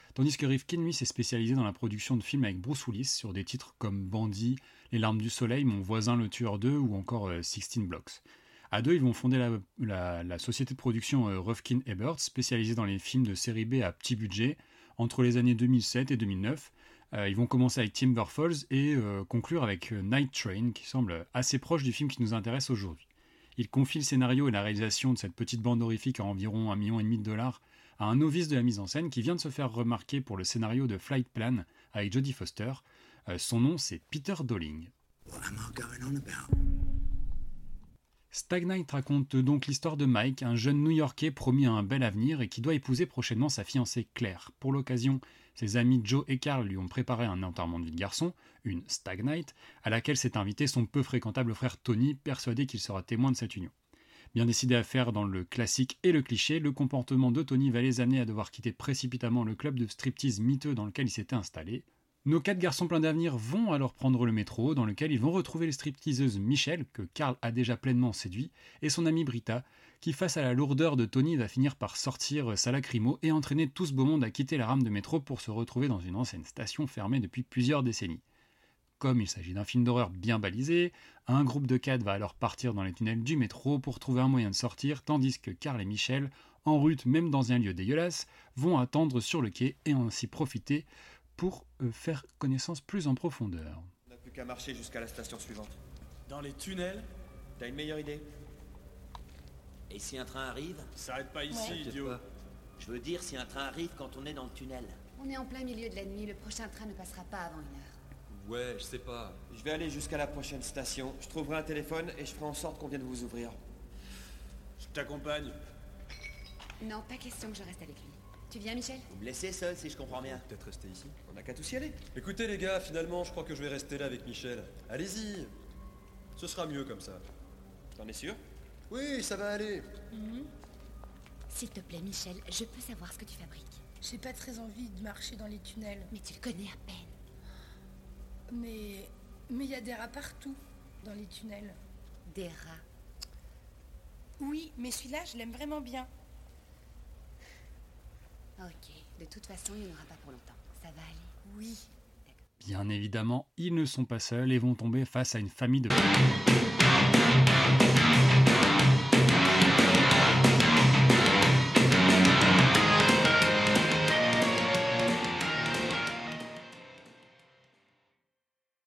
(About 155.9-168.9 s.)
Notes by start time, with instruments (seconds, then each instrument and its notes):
155.98 picked electric bass G1, distorted electric guitar G2, kick
156.14 picked electric bass C1, distorted electric guitar C2, kick, crash
156.47 picked electric bass C1, distorted electric guitar C2, snare, crash
156.80 picked electric bass C1, distorted electric guitar C2, kick, crash
156.98 picked electric bass C1, distorted electric guitar C2
157.13 picked electric bass D#1, distorted electric guitar D#2, snare, crash
157.31 picked electric bass C1, distorted electric guitar C2
157.47 picked electric bass C1, distorted electric guitar C2, kick, crash
157.64 picked electric bass C1, distorted electric guitar C2
157.80 picked electric bass C1, distorted electric guitar C2, snare, crash
157.97 picked electric bass D#1, distorted electric guitar D#2, kick
158.13 picked electric bass C1, distorted electric guitar C2, crash
158.30 picked electric bass C1, distorted electric guitar C2
158.46 picked electric bass C1, distorted electric guitar C2, snare, crash
158.63 picked electric bass G1, distorted electric guitar G2, kick
158.79 picked electric bass C1, distorted electric guitar C2, kick, crash
159.12 picked electric bass C1, distorted electric guitar C2, snare, crash
159.29 picked electric bass F#1, distorted electric guitar F#2, kick
159.45 crash
159.62 picked electric bass C1, distorted electric guitar C2, kick
159.78 picked electric bass F#1, distorted electric guitar F#2, snare, crash
159.95 picked electric bass C1, distorted electric guitar C2, kick
160.11 picked electric bass C1, distorted electric guitar C2, kick, crash
160.29 picked electric bass C1, distorted electric guitar C2
160.44 picked electric bass C1, distorted electric guitar C2, snare, crash
160.60 picked electric bass D#1, distorted electric guitar D#2, kick
160.77 picked electric bass C1, distorted electric guitar C2, crash
160.93 picked electric bass C1, distorted electric guitar C2
161.09 picked electric bass C1, distorted electric guitar C2, snare, crash
161.26 picked electric bass G1, distorted electric guitar G2, kick
161.42 picked electric bass C1, distorted electric guitar C2, kick, crash
161.76 picked electric bass C1, distorted electric guitar C2, snare, crash
161.92 picked electric bass F#1, distorted electric guitar F#2, kick
162.09 snare
162.25 picked electric bass C1, distorted electric guitar C2, kick
162.41 picked electric bass F#1, distorted electric guitar F#2, mid tom
162.58 picked electric bass C1, distorted electric guitar C2, floor tom
162.75 picked electric bass G#1, distorted electric guitar G#2 D#3 G#3, lead electric guitar G#4, kick, ride bell
162.92 picked electric bass G#1
163.00 lead electric guitar C5, kick
163.08 picked electric bass F1, snare, ride bell
163.25 distorted electric guitar G#2 D#3 G#3, lead electric guitar A#4, kick
163.42 picked electric bass G#1, lead electric guitar C5, kick, ride bell
163.59 picked electric bass G#2
163.67 kick
163.74 picked electric bass D#2, distorted electric guitar G#2 D#3 G#3, lead electric guitar C5, snare, ride bell
163.92 picked electric bass D#2, kick
164.08 picked electric bass A#1, distorted electric guitar A#2 F3 A#3, lead electric guitar D#5, kick, ride bell
164.26 picked electric bass A#1
164.33 kick
164.42 picked electric bass G#1, lead electric guitar C#5, snare, ride bell
164.57 distorted electric guitar A#2 F3 A#3, kick
164.75 picked electric bass A#1, kick, ride bell
164.91 picked electric bass A#2
165.00 kick
165.06 picked electric bass F2, distorted electric guitar A#2 F3 A#3, snare, ride bell
165.24 picked electric bass F2, kick
165.39 picked electric bass D#1, distorted electric guitar D#2 A#2 D#3, lead electric guitar A#4, kick, ride bell
165.58 picked electric bass D#1
165.66 lead electric guitar C5, kick
165.74 picked electric bass C#1, snare, ride bell
165.90 distorted electric guitar D#2 A#2 D#3, lead electric guitar A#4, kick
166.07 picked electric bass D#1, lead electric guitar F5, kick, ride bell
166.25 picked electric bass D#2, lead electric guitar D#5
166.32 kick
166.39 picked electric bass A#1, distorted electric guitar D#2 A#2 D#3, snare, ride bell
166.57 picked electric bass A#1, kick
166.61 lead electric guitar C5
166.72 picked electric bass C1, distorted electric guitar C2 G2 C3, kick, ride bell
166.90 picked electric bass C1
166.98 kick
167.06 picked electric bass A#1, snare, ride bell
167.23 distorted electric guitar C2 G2 C3, kick
167.39 picked electric bass C1, kick, ride bell
167.56 picked electric bass C2
167.64 kick
167.72 picked electric bass G1, distorted electric guitar C2 G2 C3, snare
167.89 picked electric bass G1, floor tom